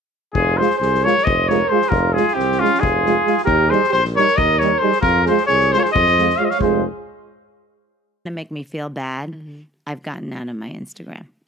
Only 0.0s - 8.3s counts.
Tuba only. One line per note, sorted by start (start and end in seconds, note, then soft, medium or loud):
0.34 0.60 F1 medium
0.81 1.06 C2 medium
1.26 1.62 F1 medium
1.91 2.16 F1 loud
2.37 2.62 C2 medium
2.81 3.17 F1 medium
3.46 3.72 D#2 loud
3.92 4.18 A#1 medium
4.37 4.73 D#2 medium
5.03 5.28 F2 medium
5.48 5.74 C2 medium
5.95 6.31 F2 medium
6.61 6.84 F1 medium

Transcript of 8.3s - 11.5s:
to make me feel bad. Mm-hmm. I've gotten out of my Instagram.